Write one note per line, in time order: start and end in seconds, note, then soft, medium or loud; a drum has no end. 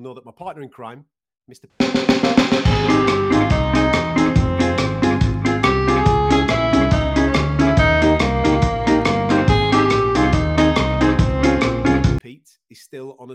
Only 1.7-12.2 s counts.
1.80 snare medium
1.94 snare medium
2.09 snare medium
2.23 2.34 A#3 medium
2.23 snare medium
2.37 snare medium
2.48 2.67 C4 medium
2.48 snare medium
2.65 3.02 G#1 loud
2.65 2.88 G#4 loud
2.65 kick loud
2.65 crash medium
2.88 2.98 C4 medium
2.88 2.99 D#4 medium
2.88 3.35 G4 loud
2.88 2.99 G#4 medium
2.88 closed hi-hat medium
3.07 3.29 G1 medium
3.07 cross-stick loud
3.07 closed hi-hat medium
3.30 3.48 G#1 medium
3.30 3.41 C4 medium
3.30 3.41 D#4 medium
3.30 3.51 F4 medium
3.30 3.42 G#4 medium
3.30 closed hi-hat medium
3.50 3.87 C2 medium
3.50 3.74 D#4 medium
3.50 kick loud
3.50 closed hi-hat medium
3.73 3.83 C4 medium
3.73 3.84 D#4 medium
3.73 4.19 D#4 loud
3.73 3.85 G#4 medium
3.73 cross-stick medium
3.73 closed hi-hat medium
3.93 4.29 E1 loud
3.93 cross-stick loud
3.93 closed hi-hat medium
4.16 4.26 C4 medium
4.16 4.36 C4 medium
4.16 4.27 D#4 medium
4.16 4.27 G#4 medium
4.16 closed hi-hat medium
4.36 4.72 F1 loud
4.36 5.18 C4 medium
4.36 kick loud
4.36 closed hi-hat medium
4.59 4.69 C4 medium
4.59 4.70 F4 medium
4.59 4.70 G#4 medium
4.59 closed hi-hat medium
4.78 4.99 G#1 medium
4.78 cross-stick medium
4.78 closed hi-hat medium
5.02 5.19 G1 medium
5.02 5.12 C4 medium
5.02 5.12 F4 medium
5.02 5.13 G#4 loud
5.02 closed hi-hat medium
5.21 5.58 G#1 medium
5.21 kick loud
5.21 closed hi-hat medium
5.45 5.54 C4 medium
5.45 5.55 F4 medium
5.45 5.55 G#4 medium
5.45 closed hi-hat medium
5.63 6.00 C2 medium
5.63 5.99 G4 loud
5.63 cross-stick loud
5.63 closed hi-hat medium
5.87 5.97 C4 medium
5.87 5.98 F4 medium
5.87 5.98 G#4 medium
5.87 closed hi-hat medium
5.97 6.31 G#4 loud
6.06 6.43 C#2 loud
6.06 kick loud
6.06 closed hi-hat medium
6.30 6.40 C#4 medium
6.30 6.41 E4 medium
6.30 6.40 G#4 loud
6.30 6.41 G#4 medium
6.30 closed hi-hat loud
6.48 6.70 A#1 medium
6.48 6.89 E4 loud
6.48 cross-stick loud
6.48 closed hi-hat medium
6.73 6.89 C2 medium
6.73 6.83 C#4 medium
6.73 6.83 E4 medium
6.73 6.84 G#4 medium
6.73 closed hi-hat medium
6.91 7.28 C#2 medium
6.91 7.23 D#4 medium
6.91 kick loud
6.91 closed hi-hat medium
7.16 7.25 C#4 medium
7.16 7.26 E4 medium
7.16 7.26 G#4 medium
7.16 closed hi-hat medium
7.27 7.58 C#4 medium
7.34 7.71 D2 medium
7.34 cross-stick loud
7.34 closed hi-hat medium
7.59 7.68 C#4 medium
7.59 7.69 E4 medium
7.59 7.77 E4 loud
7.59 7.69 G#4 medium
7.59 closed hi-hat medium
7.77 8.14 D#2 loud
7.77 8.01 D#4 loud
7.77 kick loud
7.77 closed hi-hat medium
8.02 8.11 A#3 medium
8.02 8.19 D#4 medium
8.02 8.11 D#4 medium
8.02 8.12 G4 medium
8.02 closed hi-hat medium
8.20 8.41 C2 medium
8.20 9.02 A#3 medium
8.20 cross-stick loud
8.20 closed hi-hat medium
8.44 8.60 C#2 medium
8.44 8.54 A#3 medium
8.44 8.54 D#4 medium
8.44 8.54 G4 medium
8.44 closed hi-hat medium
8.62 8.99 A#1 medium
8.62 kick loud
8.62 closed hi-hat medium
8.87 8.96 A#3 medium
8.87 8.97 D#4 medium
8.87 8.97 G4 medium
8.87 closed hi-hat medium
9.05 9.42 G1 loud
9.05 9.28 A#3 medium
9.05 cross-stick loud
9.05 closed hi-hat medium
9.29 9.39 A#3 medium
9.29 9.47 C4 medium
9.29 9.40 D#4 medium
9.29 9.40 G4 medium
9.29 cross-stick medium
9.29 closed hi-hat medium
9.48 9.93 G#1 medium
9.48 9.71 G#4 loud
9.48 kick loud
9.48 closed hi-hat medium
9.72 9.82 C4 medium
9.72 9.82 D#4 medium
9.72 10.17 G4 loud
9.72 9.83 G#4 loud
9.72 closed hi-hat medium
9.90 10.16 A#1 medium
9.90 cross-stick medium
9.90 closed hi-hat medium
10.15 10.31 C2 medium
10.15 10.25 C4 medium
10.15 10.25 D#4 medium
10.15 10.33 F4 loud
10.15 10.25 G#4 medium
10.15 closed hi-hat medium
10.33 10.70 D#2 medium
10.33 10.56 D#4 medium
10.33 kick loud
10.33 closed hi-hat medium
10.57 10.67 C4 medium
10.57 10.97 D#4 loud
10.57 10.68 D#4 medium
10.57 10.68 G#4 medium
10.57 cross-stick medium
10.57 closed hi-hat medium
10.76 11.13 C2 medium
10.76 cross-stick loud
10.76 closed hi-hat medium
11.01 11.10 C4 medium
11.01 11.09 C4 medium
11.01 11.10 D#4 medium
11.01 11.11 G#4 medium
11.01 closed hi-hat medium
11.19 11.55 C#2 loud
11.19 12.01 C4 loud
11.19 kick loud
11.19 closed hi-hat medium
11.43 11.53 C#4 medium
11.43 11.53 F4 medium
11.43 11.54 G#4 medium
11.43 closed hi-hat medium
11.61 11.83 A#1 medium
11.61 cross-stick medium
11.61 closed hi-hat medium
11.85 12.02 C2 medium
11.85 11.95 C#4 medium
11.85 11.95 F4 medium
11.85 11.96 G#4 medium
11.85 closed hi-hat medium
12.04 12.18 C#2 medium
12.04 kick loud
12.04 closed hi-hat medium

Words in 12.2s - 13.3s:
Peet, is still on a